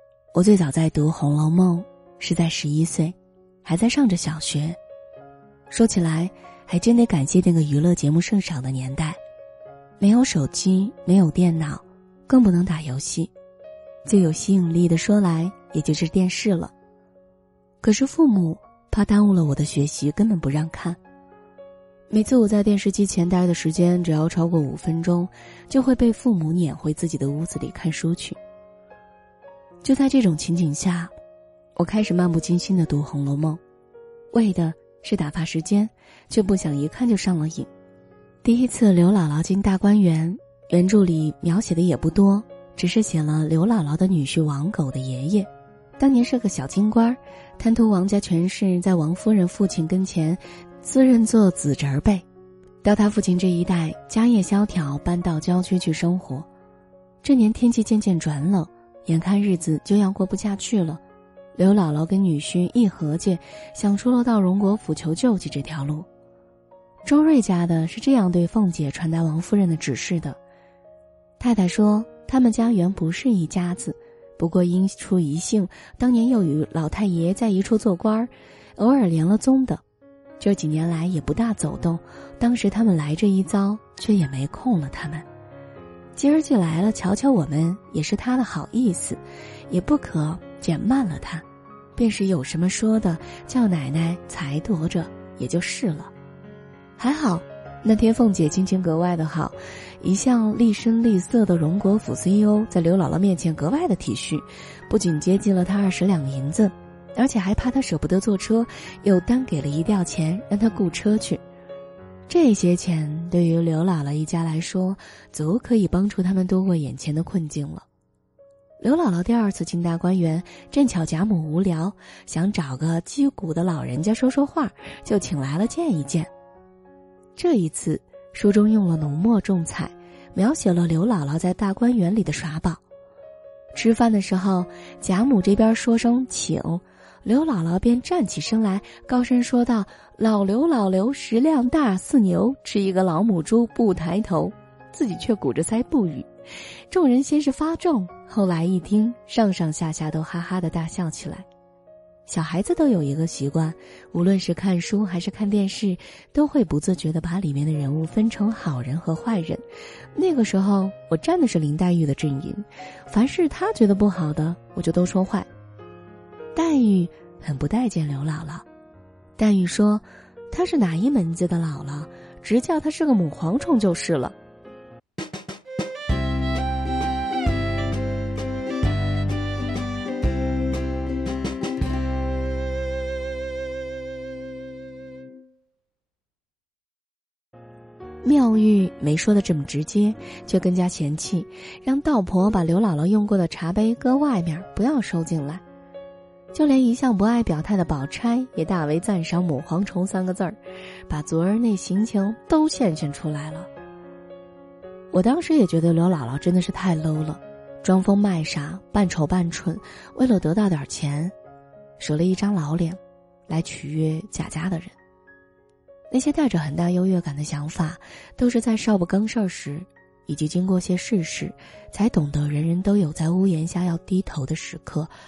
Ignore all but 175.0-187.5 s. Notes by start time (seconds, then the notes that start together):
175.18 snare
175.33 snare
175.48 snare
175.67 C5
175.79 snare
175.95 D5
176.09 C2 C3 G3 C4 E4 G4 E5, kick, closed hi-hat
176.41 E5
176.55 G3 C4 E4 G4 G5, cross-stick, closed hi-hat
176.85 C4 E4 G4 G5
177.01 G3 C4 E4 G4, cross-stick, closed hi-hat
177.31 C4 E4 G4 E5
177.46 G1 C3 G3 C4 E4 G4, kick, closed hi-hat
177.78 D5
177.92 G3 C4 E4 G4 C5, cross-stick, closed hi-hat
178.36 G3 C4 E4 G4, cross-stick, closed hi-hat
178.40 C5
178.67 C4 E4 G4
178.71 D5
178.83 G1 G2 D3 G3 B3 D4 G4 E5, kick, closed hi-hat
179.16 E5
179.28 G3 B3 D4 G4 D5, cross-stick, closed hi-hat
179.58 G3 B3 D4 G4
179.69 E5
179.74 G3 B3 D4 G4, cross-stick, closed hi-hat
179.79 D5
180.06 G3 B3 D4 G4 C5
180.22 C2 C3 G3 C4 E4 G4, kick, closed hi-hat
180.72 G3 C4 E4 G4, cross-stick, closed hi-hat
181.06 C4 E4 G4
181.25 G3 C4 E4 G4, snare
181.44 snare
181.61 C4 E4 G4, snare
181.77 C3
181.81 C2 G3 C5, kick, splash
181.86 C4 E4
181.93 G4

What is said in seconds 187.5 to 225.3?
妙玉没说的这么直接，却更加嫌弃，让道婆把刘姥姥用过的茶杯搁外面，不要收进来。就连一向不爱表态的宝钗也大为赞赏“母蝗虫”三个字儿，把昨儿那心情都现现出来了。我当时也觉得刘姥姥真的是太 low 了，装疯卖傻，扮丑扮蠢，为了得到点钱，舍了一张老脸，来取悦贾家的人。那些带着很大优越感的想法，都是在少不更事儿时，以及经过些世事，才懂得人人都有在屋檐下要低头的时刻，